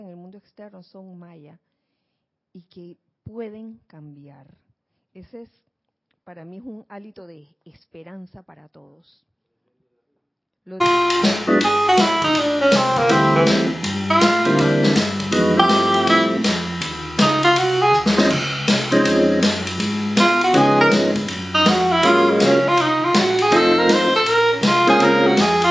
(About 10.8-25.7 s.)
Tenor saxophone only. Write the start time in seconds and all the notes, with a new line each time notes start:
Already playing: F4
11.64 G#4
11.88 F#4
12.01 E4
12.24 D#4
12.39 D4
12.61 C#4
12.76 C4
12.98 A#3
13.12 C4
13.36 E3
14.10 F4
14.62 D4
15.59 G4
16.10 E4
17.22 D#4
17.44 F4
17.58 F#4
17.82 G#4
20.20 F4
20.44 F#4
20.57 G#4
20.81 A#4
21.54 D#4
21.69 F#4
21.92 E4
22.06 F4
22.30 G#3
22.44 C#4
22.68 F4
22.81 D#4
23.05 F4
23.19 F#4
23.42 G#4
23.56 A4
23.79 A#4
23.93 C5
24.16 A4
24.29 A#4
24.53 C#4
24.67 F4
24.90 G#4
25.03 A#4
25.27 F#4
25.41 G#4
25.64 F4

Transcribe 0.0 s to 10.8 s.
en el mundo externo son maya y que pueden cambiar. Ese es, para mí, es un hálito de esperanza para todos. Lo